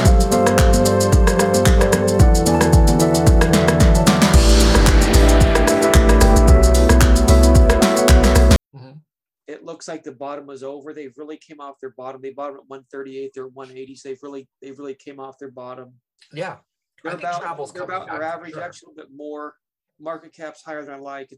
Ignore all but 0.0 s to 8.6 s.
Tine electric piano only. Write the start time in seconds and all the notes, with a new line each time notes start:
0.04 G3 G4 A4 C5 F5
0.30 G3 G4 A4 C5 F5
0.84 G3 G4 A4 C5 D5
1.38 G3 G4 A4 C5 F5
1.79 G3 G4 A4 C5 D5
2.18 E3 E4 A4 D5 F#5
2.45 E3 E4 A4 D5 G#5
2.55 A5
2.98 E3 E4 A4 D5 E5
3.52 E3 E4 A4 D5 E5
3.95 C#5 A5
4.07 F#5 D6
4.22 D5 B5
4.32 A3 E4 G4 B4 D5
5.13 A3 E4 G4 B4 D#5
5.23 E5
5.66 A3 E4 G4 B4 E5
5.81 A3 E4 G4 B4 E5
5.95 D6
6.10 D5 B5
6.22 B4 G5
6.36 G4 E5
6.47 B3 F#4 A4 C#5 E5
7.27 B3 F#4 A4 C#5 E5
7.80 B3 F#4 A4 C#5 E5
7.95 B3 F#4 A4 C#5 F#5
8.22 B3 F#4 A4 C#5 E5